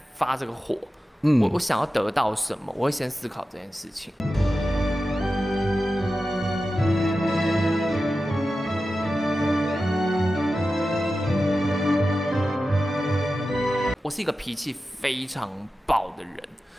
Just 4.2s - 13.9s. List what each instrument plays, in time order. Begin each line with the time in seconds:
Already playing: harp G2 D3 A3 F#4 A4 A5, cello section E3, french horn section E4, clarinet E4, violin section E5 E6, flute E5, oboe E5
4.21 timpani D3, harp B3
4.26 harp D4
4.30 double bass section G2, trombone section D3 B3, cello section D3, clarinet D4, french horn section D4, harp G4, oboe D5
4.34 timpani G2, flute D5, violin section D5 D6, concert bass drum, crash
4.78 double bass section G2
5.19 double bass section G2, cello section G3, clarinet G4, french horn section G4, viola section B4, oboe G5, violin section G5 G6, flute G5
5.61 double bass section G2
5.98 double bass section G2, cello section F#3, french horn section F#4, clarinet F#4, viola section D5, oboe F#5, violin section F#5 F#6, flute F#5
6.40 double bass section G2
6.62 harp G2
6.66 harp A3
6.71 harp C#4
6.75 timpani G2, harp E4, french horn section E4, clarinet E4, oboe E5
6.79 double bass section G2, trombone section C#3 A3, cello section E3, viola section C#5, flute E5, violin section E5 E6
7.16 double bass section G2
7.54 double bass section G2, viola section B4
7.91 double bass section G2, cello section D3, french horn section D4, clarinet D4, viola section A4, flute D5, oboe D5, violin section D5 D6
8.29 double bass section G2, cello section C#3, french horn section C#4, clarinet C#4, flute C#5, oboe C#5, violin section C#5 C#6, viola section E5
8.66 double bass section G2, cello section E3, clarinet E4, french horn section E4, flute E5, oboe E5, violin section E6
8.70 violin section E5
8.87 harp F#2
8.91 harp A3
8.96 harp D4
9.00 double bass section F#2, french horn section D4, clarinet D4, harp A4, viola section D5
9.05 cello section D3, trombone section D3, flute D5, oboe D5, violin section D5 D6
9.41 double bass section F#2, viola section B4
9.77 double bass section F#2, cello section F#3, french horn section F#4, clarinet F#4, viola section A4, flute F#5, violin section F#5 F#6, oboe F#5
10.16 double bass section F#2
10.34 cello section D3, french horn section D4, clarinet D4, flute D5, violin section D5 D6, oboe D5
10.53 double bass section F#2, cello section E3, french horn section E4, clarinet E4, viola section C5, flute E5, oboe E5, violin section E5 E6
10.92 double bass section F#2
11.10 harp G2
11.15 harp B3
11.19 harp D4
11.23 timpani G2, cello section D3, french horn section D4, harp G4
11.27 double bass section G2, trombone section B3, clarinet D4, viola section B4, flute D5, violin section D5 D6, oboe D5
11.62 double bass section G2, viola section D5
11.98 double bass section G2
12.30 double bass section G2, cello section C3, french horn section C4, clarinet C4, violin section C5 C6, flute C5, oboe C5
12.66 double bass section G2, cello section D3, clarinet D4, french horn section D4, viola section B4, violin section D5 D6, flute D5
12.70 oboe D5
13.08 double bass section G2
13.32 harp B2
13.37 harp B3
13.41 harp D4
13.45 harp G4, clarinet B4, violin section B5
13.50 double bass section B1, trombone section D3 G3, cello section B3, viola section G4, french horn section B4, flute B5, oboe B5, violin section B6
13.86 double bass section B1, viola section E5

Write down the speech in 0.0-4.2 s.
发这个火，嗯，我我想要得到什么？我会先思考这件事情。